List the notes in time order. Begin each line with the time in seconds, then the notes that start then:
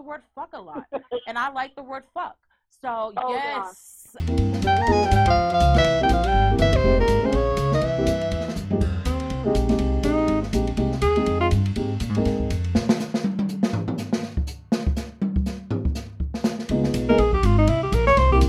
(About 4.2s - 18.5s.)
Already playing: E2
4.27 A#3 C4 E4 A#4, ride
4.38 G2, kick, ride
4.53 snare
4.62 F#2 G3, kick, hi-hat pedal, ride
4.67 G5
4.76 A#3, ride
4.82 A#5
4.87 F2 G#3 B3 D#4 F4 G#4, kick, ride
4.92 G#5
5.01 G3, snare
5.06 G5
5.11 G#2 G3, kick, hi-hat pedal, ride
5.16 G5
5.26 F3, kick, ride
5.30 F5
5.36 F2
5.50 F3, ride
5.54 F5
5.60 C#2, kick, hi-hat pedal, ride
5.74 E3 E5, snare, ride
5.84 C2, kick, ride
6.00 G3 A#3 C4 E4 G4 G5
6.09 A#1 F3, kick, hi-hat pedal, ride
6.13 F5
6.24 G3 G5, ride
6.34 G#1, kick
6.51 A#3 C4 E4 G4
6.58 G1 E3 E5, kick, hi-hat pedal, ride
6.73 C3 C5, kick, ride
6.84 F1 G#3 C4 D#4 G4
6.98 A#2 A#4
7.08 G#1, kick, hi-hat pedal, ride
7.22 C3 G#3 C4 C#4 G#4 C5, muted upright bass stroke
7.32 A#1 C#3 C#5, kick, ride
7.57 C#2, kick, hi-hat pedal, ride
7.72 D#3 D#5, snare
7.81 C2 E3, kick, ride
7.86 E5
7.98 A#3 C4 E4 G4
8.07 G2, kick, hi-hat pedal, ride
8.21 ride
8.31 E2, kick, ride
8.40 snare
8.48 snare
8.56 G2, floor tom, hi-hat pedal
8.70 F2 G#3 C4 D#4 G4, high tom
8.81 F2, kick, crash
9.05 D#2 C4, kick, hi-hat pedal, ride
9.20 ride
9.30 C2, kick, ride
9.45 G#3 C4 D#4 G4
9.55 A#1, kick, hi-hat pedal, ride
9.69 G#3 C4 D#4 G4, snare, ride
9.79 C2, kick, ride
10.03 A#1 G#3 C4 D#4 G4, kick, hi-hat pedal, ride
10.28 G#1, kick, ride
10.42 C4, snare
10.53 A#1 G#3 C4 D#4 G4, kick, hi-hat pedal, ride
10.67 ride
10.77 C2 G#3 C4 D#4 G4, kick, ride
10.92 snare
11.02 D#2 G#4, kick, hi-hat pedal, ride
11.16 G#3 C4 D#4 G#4, ride
11.26 F2, kick, ride
11.41 F4
11.51 G2, kick, hi-hat pedal, ride
11.66 ride
11.76 G#2 G#3 C4 D#4 G4, kick, ride
12.00 A#2, kick, hi-hat pedal, ride
12.09 G#2
12.15 F2 G#3 C4 D#4 A#4, ride
12.25 G#2, kick, snare, ride
12.40 kick
12.50 F2, kick, hi-hat pedal, ride
12.64 ride
12.75 A#2, snare
12.89 snare
13.00 snare, hi-hat pedal
13.14 snare
13.24 high tom
13.39 high tom
13.49 hi-hat pedal, high tom
13.63 snare
13.73 floor tom
13.88 floor tom
13.98 snare, hi-hat pedal
14.13 snare
14.23 snare
14.37 kick
14.47 hi-hat pedal
14.72 snare
14.87 kick
14.96 snare, hi-hat pedal
15.22 high tom
15.36 kick
15.46 snare, hi-hat pedal
15.71 floor tom
15.85 kick
15.95 snare, hi-hat pedal
16.20 kick
16.34 snare
16.44 snare, hi-hat pedal
16.59 snare
16.69 C#2 G#3 B3 D#4 F4, kick, ride
16.84 snare
16.94 B1, kick, hi-hat pedal, ride
17.09 G#3 B3 D#4 G#4 A#4
17.18 A#1 G#4, kick, ride
17.33 G4, kick
17.43 G#1 F4, kick, hi-hat pedal, ride
17.59 D#4
17.67 C2 E4, ride
17.83 G4
17.92 A#1 A#4, kick, hi-hat pedal, ride
18.07 C#5, snare
18.17 C2 C5, kick, snare, ride
18.31 A#3 C4 E4 G4, kick
18.41 E2, kick, hi-hat pedal, ride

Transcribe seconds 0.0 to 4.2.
the word "fuck" a lot, and I like the word "fuck." So Oh, yes,